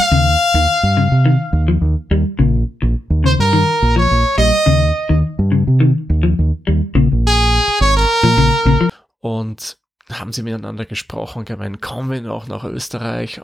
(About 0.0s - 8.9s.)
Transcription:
0.00 trumpet F5
0.11 fingered electric bass D#2, clean electric guitar C#3
0.54 fingered electric bass D#2, clean electric guitar D#3
0.83 fingered electric bass G2
0.97 clean electric guitar C#3
1.12 fingered electric bass C3
1.26 clean electric guitar D#3
1.53 fingered electric bass D#2
1.68 clean electric guitar F3
1.81 fingered electric bass D#2
2.11 fingered electric bass D#2, clean electric guitar G3
2.39 fingered electric bass A#1, clean electric guitar C#3
2.82 fingered electric bass A#1, muted clean electric guitar stroke
3.10 fingered electric bass D#2
3.24 clean electric guitar C#3, trumpet C5
3.39 fingered electric bass G2, trumpet A#4
3.53 clean electric guitar D#3
3.82 fingered electric bass A#1
3.96 clean electric guitar F3, trumpet C#5
4.11 fingered electric bass A#1
4.38 fingered electric bass A#1, clean electric guitar G3, trumpet D#5
4.66 fingered electric bass D#2, clean electric guitar C#3
5.09 fingered electric bass D#2, clean electric guitar D#3
5.39 fingered electric bass G2
5.52 clean electric guitar C#3
5.67 fingered electric bass C3
5.80 clean electric guitar D#3
6.10 fingered electric bass D#2
6.23 clean electric guitar F3
6.39 fingered electric bass D#2
6.67 fingered electric bass D#2, clean electric guitar G3
6.95 fingered electric bass A#1, clean electric guitar C#3
7.12 fingered electric bass A#1
7.27 trumpet G#4
7.68 muted fingered electric bass stroke
7.81 fingered electric bass G#1, trumpet C#5
7.96 trumpet A#4
8.23 fingered electric bass A#2, clean electric guitar F3
8.37 fingered electric bass A#1, clean electric guitar C#3
8.65 fingered electric bass A#1, clean electric guitar C#3
8.81 clean electric guitar F3

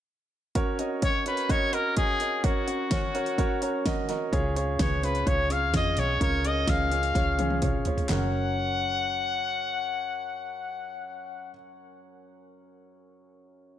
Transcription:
0.55 grand piano C#4 F#4 A#4 C#5, kick, closed hi-hat
0.79 grand piano C#4 F#4 A#4 D#5, closed hi-hat
1.02 grand piano C#4 F#4 A#4 C#5, trumpet C#5, kick, closed hi-hat
1.26 grand piano C#4 F#4 A#4 C#5, trumpet B4, closed hi-hat
1.37 closed hi-hat
1.49 grand piano C#4 F#4 A#4 D#5, trumpet C#5, kick, closed hi-hat
1.73 grand piano C#4 F#4 A#4 D#5, trumpet A#4, closed hi-hat
1.96 grand piano C#4 F#4 A#4 D#5, trumpet G#4, kick, closed hi-hat
2.20 grand piano C#4 F#4 A#4 D#5, closed hi-hat
2.44 grand piano C#4 F#4 A#4 C#5, trumpet F#4, kick, closed hi-hat
2.67 grand piano C#4 F#4 A#4 C#5, closed hi-hat
2.91 grand piano C#4 F#4 A#4 C#5, kick, snare, closed hi-hat
3.14 grand piano C#4 F#4 A#4 C#5, closed hi-hat
3.26 closed hi-hat
3.38 grand piano C#4 F#4 A#4 C#5, kick, closed hi-hat
3.62 grand piano C#4 F#4 A#4 C#5 A#5, closed hi-hat
3.85 grand piano C#4 F#4 A#4 D#5 F#5, kick, snare, closed hi-hat
4.09 grand piano C#4 F#4 A#4 D#5, snare, closed hi-hat
4.32 fingered electric bass C#2, grand piano C#3 C#4 F4 G#4 C#5, kick, closed hi-hat
4.56 grand piano C#4 F4 G#4 C#5, closed hi-hat
4.79 fingered electric bass C#2, grand piano C#4 F4 B4, trumpet C#5, kick, snare, closed hi-hat
5.03 grand piano C#4 F4 G#4 C#5, trumpet B4, closed hi-hat
5.15 closed hi-hat
5.26 fingered electric bass C#2, grand piano C#4 F4 G#4 C#5, trumpet C#5, kick, closed hi-hat
5.50 grand piano C#4 F4 G#4 C#5, trumpet F5, closed hi-hat
5.73 fingered electric bass F2, grand piano C#4 F4 G#4 C#5, trumpet D#5, kick, snare, closed hi-hat
5.97 fingered electric bass B1, grand piano C#4 F4 G#4 D#5, trumpet C#5, snare, closed hi-hat
6.21 fingered electric bass C#2, grand piano C#3 C#4 F4 G#4 A#4, trumpet C#5, kick, closed hi-hat
6.45 grand piano C#4 F4 G#4 A#4, trumpet D#5, closed hi-hat
6.68 fingered electric bass C#2, grand piano C#4 F4 G#4 D#5, trumpet F5, kick, snare, closed hi-hat
6.92 grand piano C#4 F4 G#4 C#5, closed hi-hat
7.03 closed hi-hat
7.15 fingered electric bass C#2, grand piano C#4 F4 G#4 C#5, kick, snare, closed hi-hat
7.39 grand piano C#4 F4 G#4 C#5, closed hi-hat, high tom
7.50 high tom
7.62 grand piano C#4 F4 G#4 C#5, kick, closed hi-hat, mid tom
7.85 fingered electric bass F1, grand piano C#4 F4 G#4 C#5, closed hi-hat, floor tom
7.98 closed hi-hat, floor tom
8.09 fingered electric bass F#1, grand piano F#2 C#4 F#4 A#4, trumpet F#5, snare, clap
8.13 grand piano C#5

